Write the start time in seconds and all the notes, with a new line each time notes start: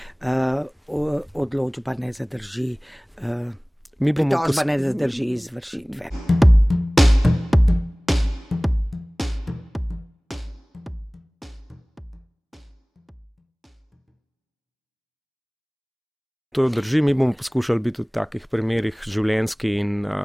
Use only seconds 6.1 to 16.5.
6.29 high conga
6.42 kick
6.70 high conga
6.97 kick, snare
7.25 high conga, low conga
7.53 kick
7.68 high conga
8.08 kick, snare, high conga
8.51 high conga
8.64 kick
8.93 high conga
9.20 kick, snare
9.47 high conga, low conga
9.75 kick
9.90 high conga
10.31 kick, snare, high conga
10.75 high conga
10.86 kick
11.14 high conga
11.42 kick, snare
11.70 high conga, low conga
11.97 kick
12.13 high conga
12.53 kick, snare, high conga
12.96 high conga
13.09 kick
13.38 high conga
13.64 kick, snare
13.92 high conga, low conga
14.08 low conga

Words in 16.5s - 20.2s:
To drži, mi bomo poskušali biti v takih primerih življenski in,